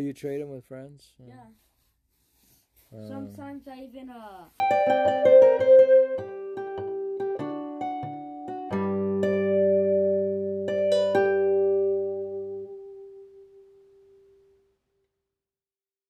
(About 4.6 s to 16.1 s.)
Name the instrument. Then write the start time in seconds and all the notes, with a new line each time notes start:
steel-string acoustic guitar
Already playing: G2 G5
4.71 D5
4.86 C4 G5
5.05 G2 D5
5.25 C5
5.42 A#4
5.59 G2 C5
5.79 C5
6.18 G2 G4
6.57 G4
6.78 G2
7.20 G4
7.39 D3 D4 F#4
7.81 F#5
8.03 D3
8.48 F#4
8.71 G2 G3
9.23 D5
10.68 D5
10.92 B4
11.15 G4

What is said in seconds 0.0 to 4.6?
you trade them with friends? Yeah. Uh, Sometimes I even uh